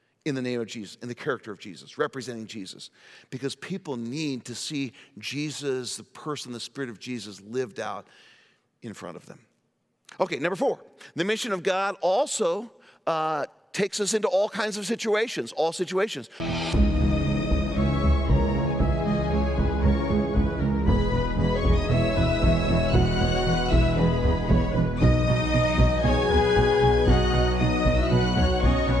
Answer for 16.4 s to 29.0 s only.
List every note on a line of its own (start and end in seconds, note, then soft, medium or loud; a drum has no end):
16.40 16.69 E3 medium
16.40 16.73 B3 medium
16.40 16.70 E4 medium
16.40 16.69 G#4 medium
16.40 16.70 E5 medium
16.40 16.73 E5 medium
16.40 16.69 E6 medium
16.40 reverse cymbal medium
16.47 16.55 E1 soft
16.47 16.56 E2 soft
16.47 16.55 E3 soft
16.73 16.81 C#2 medium
16.73 20.88 C#2 medium
16.73 16.82 C#2 medium
16.73 20.83 E3 medium
16.73 20.84 E3 medium
16.73 20.83 G#3 medium
16.73 17.77 D#4 medium
16.73 20.84 G#4 medium
16.73 20.84 C#5 medium
16.73 17.75 D#5 loud
16.73 17.75 D#6 loud
16.73 taiko medium
16.73 impact medium
16.99 17.07 C#2 medium
16.99 17.08 C#2 medium
17.25 17.33 C#2 medium
17.25 17.34 C#2 medium
17.51 17.59 C#2 medium
17.51 taiko medium
17.76 17.85 C#2 medium
17.76 18.28 C#4 medium
17.76 18.29 C#5 medium
17.76 18.25 E5 medium
17.76 18.28 C#6 loud
18.03 18.11 C#2 medium
18.03 taiko low medium
18.28 18.36 C#2 medium
18.28 18.37 C#2 medium
18.28 18.68 A#3 medium
18.28 18.66 A#4 medium
18.28 18.80 C#5 medium
18.28 18.68 A#5 loud
18.28 taiko medium
18.54 18.62 C#2 medium
18.54 18.63 C#2 medium
18.68 18.79 G#3 medium
18.68 18.79 G#4 medium
18.68 18.79 G#5 medium
18.80 18.88 C#2 medium
18.80 18.89 C#2 medium
18.80 19.82 G#3 loud
18.80 19.82 G#4 medium
18.80 19.06 E5 medium
18.80 19.82 G#5 loud
18.80 taiko loud
19.05 19.13 C#2 medium
19.05 19.14 C#2 medium
19.05 19.31 D#5 medium
19.31 19.39 C#2 medium
19.31 19.40 C#2 medium
19.31 19.57 C#5 medium
19.57 19.65 C#2 medium
19.57 19.66 C#2 medium
19.57 19.84 B4 medium
19.57 taiko medium
19.82 19.91 C#2 medium
19.82 20.35 C#4 medium
19.82 20.09 A#4 medium
19.82 20.35 C#5 medium
19.82 20.35 C#6 medium
20.09 20.17 C#2 medium
20.09 20.18 C#2 medium
20.09 20.35 G#4 medium
20.09 taiko low medium
20.34 20.42 C#2 medium
20.34 20.44 C#2 medium
20.34 20.61 B4 medium
20.34 taiko medium
20.60 20.68 C#2 medium
20.60 20.70 C#2 medium
20.60 20.87 A#4 medium
20.86 25.03 E1 medium
20.86 20.94 E1 medium
20.86 20.95 E2 medium
20.86 24.84 B2 medium
20.86 24.97 E3 medium
20.86 24.84 G#3 medium
20.86 21.35 B3 medium
20.86 24.99 B3 medium
20.86 24.97 G#4 medium
20.86 21.13 G#4 medium
20.86 21.35 B4 loud
20.86 25.00 B4 medium
20.86 21.36 B5 loud
20.86 taiko loud
21.12 21.20 E1 medium
21.12 21.21 E2 medium
21.12 21.39 B4 medium
21.38 21.46 E1 medium
21.38 21.48 E2 medium
21.38 21.55 B3 medium
21.38 21.90 G#4 medium
21.38 21.55 B4 medium
21.38 21.56 B5 loud
21.55 21.74 C#4 medium
21.55 21.73 C#5 loud
21.55 21.74 C#6 loud
21.64 21.72 E1 medium
21.64 21.74 E2 medium
21.64 taiko medium
21.72 21.91 D#4 loud
21.72 21.90 D#5 loud
21.72 21.92 D#6 loud
21.90 21.98 E1 loud
21.90 21.99 E2 medium
21.90 22.92 E4 loud
21.90 22.17 C#5 loud
21.90 22.94 E5 loud
21.90 22.93 E6 loud
22.16 22.24 E1 medium
22.16 22.25 E2 medium
22.16 22.43 B4 medium
22.16 taiko low medium
22.42 22.50 E1 loud
22.42 22.51 E2 medium
22.42 22.94 C#5 loud
22.42 taiko medium
22.68 22.76 E1 medium
22.68 22.77 E2 medium
22.93 23.02 E1 loud
22.93 23.04 E2 loud
22.93 23.72 F#4 loud
22.93 23.20 B4 medium
22.93 23.70 F#5 loud
22.93 23.72 F#6 loud
22.93 taiko loud
23.20 23.28 E1 medium
23.20 23.29 E2 medium
23.20 23.46 C#5 loud
23.46 23.54 E1 loud
23.46 23.54 E2 medium
23.46 23.97 B4 medium
23.71 23.80 E1 medium
23.71 23.80 E2 medium
23.71 23.97 E4 loud
23.71 23.97 E5 loud
23.71 23.97 E6 loud
23.71 taiko medium
23.97 24.05 E1 loud
23.97 24.06 E2 loud
23.97 24.74 B3 loud
23.97 24.50 G#4 loud
23.97 24.75 B4 loud
23.97 24.74 B5 loud
24.23 24.31 E1 loud
24.23 24.32 E2 loud
24.23 taiko low medium
24.49 24.57 E1 loud
24.49 24.58 E2 loud
24.49 24.75 C#5 loud
24.49 taiko medium
24.75 24.83 E1 medium
24.75 24.84 E2 medium
24.75 25.01 B4 medium
24.99 29.00 B1 medium
24.99 25.09 B1 loud
24.99 29.00 B2 medium
24.99 25.09 B2 loud
24.99 29.00 F#3 medium
24.99 29.00 B3 loud
24.99 26.01 D#4 loud
24.99 29.00 F#4 medium
24.99 29.00 B4 medium
24.99 26.00 D#5 loud
24.99 26.02 D#5 loud
24.99 25.99 D#6 loud
24.99 taiko loud
25.27 25.35 B1 loud
25.27 25.35 B2 medium
25.52 25.60 B1 medium
25.52 25.61 B2 medium
25.78 25.87 B1 medium
25.78 25.86 B2 medium
25.78 taiko medium
26.03 26.13 B1 loud
26.03 26.12 B2 loud
26.03 27.06 G#4 loud
26.03 26.30 C#5 loud
26.03 27.07 G#5 loud
26.03 27.08 G#6 loud
26.30 26.38 B1 loud
26.30 26.39 B2 loud
26.30 27.07 B4 loud
26.30 taiko low medium
26.56 26.65 B1 loud
26.56 26.65 B2 medium
26.56 taiko medium
26.82 26.90 B1 loud
26.82 26.90 B2 medium
27.07 27.16 B1 loud
27.07 27.16 B2 loud
27.07 27.59 F#4 loud
27.07 27.58 D#5 loud
27.07 27.59 F#5 loud
27.07 27.59 F#6 loud
27.07 taiko loud
27.34 27.42 B1 medium
27.34 27.42 B2 medium
27.34 taiko rim soft
27.59 27.67 B1 medium
27.59 27.68 B2 medium
27.59 27.99 D#4 loud
27.59 27.98 D#5 loud
27.59 28.10 D#5 loud
27.59 27.97 D#6 loud
27.85 27.93 B1 medium
27.85 27.93 B2 medium
27.85 taiko medium
27.99 28.11 E4 medium
27.99 28.12 E5 loud
27.99 28.12 E6 loud
28.10 28.19 B1 loud
28.10 28.20 B2 medium
28.10 28.63 F#4 loud
28.10 28.37 B4 loud
28.10 28.62 F#5 loud
28.10 28.63 F#6 loud
28.37 28.45 B1 medium
28.37 28.45 B2 medium
28.37 28.64 C#5 loud
28.37 taiko low medium
28.62 28.71 B1 loud
28.62 28.71 B2 medium
28.62 29.00 C#4 loud
28.62 29.00 C#5 loud
28.62 28.89 D#5 loud
28.62 29.00 C#6 loud
28.62 taiko medium
28.88 28.97 B1 medium
28.88 28.96 B2 medium
28.88 29.00 B4 medium
28.88 taiko rim soft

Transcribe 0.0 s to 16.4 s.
in the name of Jesus, in the character of Jesus, representing Jesus. Because people need to see Jesus, the person, the Spirit of Jesus lived out in front of them. Okay, number four, the mission of God also uh, takes us into all kinds of situations, all situations.